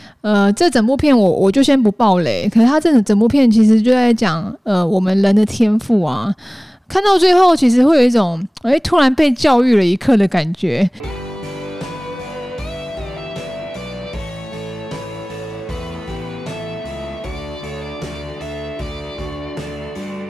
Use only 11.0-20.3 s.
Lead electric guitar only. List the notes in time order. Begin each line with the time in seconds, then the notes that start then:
11.04 B4
12.59 E5
13.06 D5
13.18 E5
13.76 D5
14.14 C#5
15.70 B4
16.46 E5
17.25 D5
17.68 C#5
17.82 D5
18.42 E5
18.82 D5